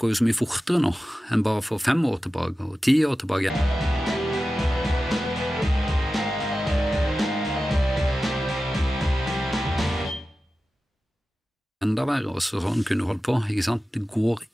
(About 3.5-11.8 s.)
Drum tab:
HH |o-o-o-o-o-o-o-o-|o-o-o-o-o-o-o-o-|o-o-o-o-o-o-o-o-|o---------------|
SD |----o-------o---|----o-------o---|----o---------o-|o---------------|
T1 |----------------|----------------|------------o---|----------------|
FT |----------------|----------------|---------------o|o---------------|
BD |o-o-----o-o-----|o-o-----o-o-----|o-o-----o-o-----|----------------|